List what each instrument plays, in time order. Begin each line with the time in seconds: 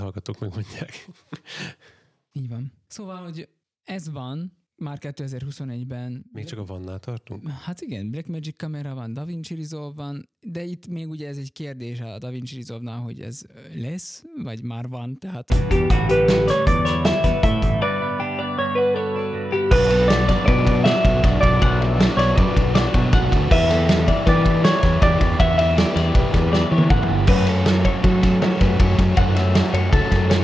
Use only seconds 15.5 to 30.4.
Already playing: clean electric guitar B2 G3 D4 G4 B4
15.52 fingered electric bass E1, clean electric guitar E2, kick, closed hi-hat
15.71 fingered electric bass E2, clean electric guitar G3 G4, kick, closed hi-hat
15.90 fingered electric bass A1, clean electric guitar A2 D3 G3 B3 E4 F#4, kick, closed hi-hat
16.09 clean electric guitar G3 G4 B4, closed hi-hat
16.28 clean electric guitar B3, snare, closed hi-hat
16.47 clean electric guitar G3 C#5 D5, snare, closed hi-hat
16.66 clean electric guitar E2 D5, fingered electric bass E2, kick, closed hi-hat
16.85 clean electric guitar E4 C#5, snare, closed hi-hat
17.05 clean electric guitar G3 E5, snare, closed hi-hat
17.24 fingered electric bass E2, clean electric guitar B3 B4, kick, snare, closed hi-hat
17.43 fingered electric bass A2, clean electric guitar A2 A4 E5, kick, closed hi-hat
17.62 fingered electric bass A1, clean electric guitar G3, kick, closed hi-hat
17.82 clean electric guitar G2 B4 D5
18.02 clean electric guitar B3
18.20 clean electric guitar D4 G4
18.39 clean electric guitar B3 D5
18.58 clean electric guitar G2 C#5
18.75 clean electric guitar F#4 B4
18.94 clean electric guitar B3 A4 C#5
19.15 clean electric guitar D4 B4
19.33 clean electric guitar G2
19.52 clean electric guitar B3 G4
19.71 fingered electric bass B1, overdriven electric guitar B2 F#3 B3 D4 F#4, clean electric guitar B4, kick, crash
19.90 overdriven electric guitar B3 D4 F#4, clean electric guitar A4, ride
20.08 overdriven electric guitar F#3 B3 D4 F#4, clean electric guitar D5, snare, ride
20.29 clean electric guitar D5, kick, snare, ride
20.46 overdriven electric guitar B2 F#3 B3 D4 F#4, fingered electric bass B2, clean electric guitar B4 D5, kick, ride
20.66 overdriven electric guitar B3 D4 F#4, kick, ride
20.84 overdriven electric guitar F#3 B3 D4 F#4, clean electric guitar D5 E5, snare, ride
21.04 fingered electric bass B1, overdriven electric guitar B3 D4 F#4, clean electric guitar C#5, kick, ride
21.23 fingered electric bass B1, overdriven electric guitar B2 F#3 B3 D4 F#4, clean electric guitar D5, kick, snare, ride
21.41 fingered electric bass B1, overdriven electric guitar B3 D4 F#4, clean electric guitar D5, kick, ride
21.60 fingered electric bass B1, overdriven electric guitar B2 F#3 B3 D4 F#4, clean electric guitar F#5, kick, ride
21.80 overdriven electric guitar B3 D4 F#4, clean electric guitar E5, snare, ride
21.98 overdriven electric guitar F#3 B3 D4 F#4, snare, ride
22.17 fingered electric bass B1, clean electric guitar C#5 D5, snare, ride
22.36 fingered electric bass F#2, overdriven electric guitar B2 F#3 B3 D4 F#4, clean electric guitar B4 D5, kick, ride
22.56 fingered electric bass B1, overdriven electric guitar B3 D4 F#4, kick, ride
22.74 overdriven electric guitar F#3 B3 D4 F#4, clean electric guitar D5, snare, ride
22.94 fingered electric bass B2, overdriven electric guitar B3 D4 F#4, clean electric guitar C#5, kick, ride
23.12 fingered electric bass B1, overdriven electric guitar B2 F#3 B3 D4 F#4, clean electric guitar F#5, kick, snare, ride
23.32 fingered electric bass D2, overdriven electric guitar B3 D4 F#4, kick, ride
23.51 fingered electric bass E2, overdriven electric guitar E3 B3 E4 G4, clean electric guitar B4 E5, kick, crash
23.70 overdriven electric guitar B3 E4 G4, clean electric guitar A4, snare, ride
23.87 overdriven electric guitar E3 B3 E4 G4, snare, ride
24.08 clean electric guitar D5, kick, ride
24.26 overdriven electric guitar E3 B3 E4 G4, fingered electric bass E3, clean electric guitar B4 D5, kick, snare, ride
24.44 overdriven electric guitar B3 E4 G4, kick, ride
24.63 overdriven electric guitar E3 B3 E4 G4, clean electric guitar C#5 D5, snare, ride
24.83 fingered electric bass E2, overdriven electric guitar B3 E4 G4, clean electric guitar C#5, kick, snare, ride
25.01 fingered electric bass E2, overdriven electric guitar E3 B3 E4 G4, clean electric guitar D5, kick, snare, ride
25.21 fingered electric bass E2, overdriven electric guitar B3 E4 G4, kick, ride
25.38 fingered electric bass E2, overdriven electric guitar E3 B3 E4 G4, clean electric guitar E5 F#5, kick, ride
25.58 overdriven electric guitar B3 E4 G4, clean electric guitar E5, ride
25.76 overdriven electric guitar E3 B3 E4 G4, clean electric guitar D5, snare, ride
25.96 fingered electric bass E2, clean electric guitar D5, snare, ride
26.13 fingered electric bass B1, overdriven electric guitar E3 B3 E4 G4, clean electric guitar B4, kick, ride
26.33 fingered electric bass E2, overdriven electric guitar B3 E4 G4, kick, snare, ride
26.50 overdriven electric guitar E3 B3 E4 G4, clean electric guitar D5, snare
26.71 fingered electric bass E3, overdriven electric guitar B3 E4 G4, clean electric guitar C#5
26.78 high tom
26.89 fingered electric bass A1, overdriven electric guitar E3 B3 E4 G4, clean electric guitar F#5, kick, mid tom
27.03 mid tom
27.08 fingered electric bass G1, overdriven electric guitar B3 E4 G4
27.27 fingered electric bass F#2, overdriven electric guitar F#3 A3 C#4 F#4, clean electric guitar B4, kick, crash, splash
27.47 overdriven electric guitar A3 C#4 F#4, clean electric guitar A4, ride
27.65 overdriven electric guitar F#3 A3 C#4 F#4, snare, ride
27.85 clean electric guitar C#5, kick, ride
28.02 overdriven electric guitar F#3 A3 C#4 F#4, fingered electric bass F#3, clean electric guitar A4, kick, ride
28.21 overdriven electric guitar A3 C#4 F#4, kick, snare, ride
28.41 overdriven electric guitar F#3 A3 C#4 F#4, clean electric guitar C#5, snare, ride
28.60 fingered electric bass F#2, overdriven electric guitar A3 C#4 F#4, clean electric guitar B4, kick, snare, ride
28.78 fingered electric bass F#2, overdriven electric guitar F#3 A3 C#4 F#4, clean electric guitar C#5, kick, ride
28.97 fingered electric bass F#2, overdriven electric guitar A3 C#4 F#4, kick, snare, ride
29.16 fingered electric bass F#2, overdriven electric guitar F#3 A3 C#4 F#4, clean electric guitar F#5, kick, ride
29.35 overdriven electric guitar A3 C#4 F#4, clean electric guitar E5, snare, ride
29.54 overdriven electric guitar F#3 A3 C#4 F#4, snare, ride
29.73 fingered electric bass F#2, clean electric guitar C#5, ride
29.92 fingered electric bass C#2, overdriven electric guitar F#3 A3 C#4 F#4, clean electric guitar A4, kick, ride
30.11 fingered electric bass F#2, overdriven electric guitar A3 C#4 F#4, kick, snare, ride
30.29 overdriven electric guitar F#3 A3 C#4 F#4, clean electric guitar C#5, snare, ride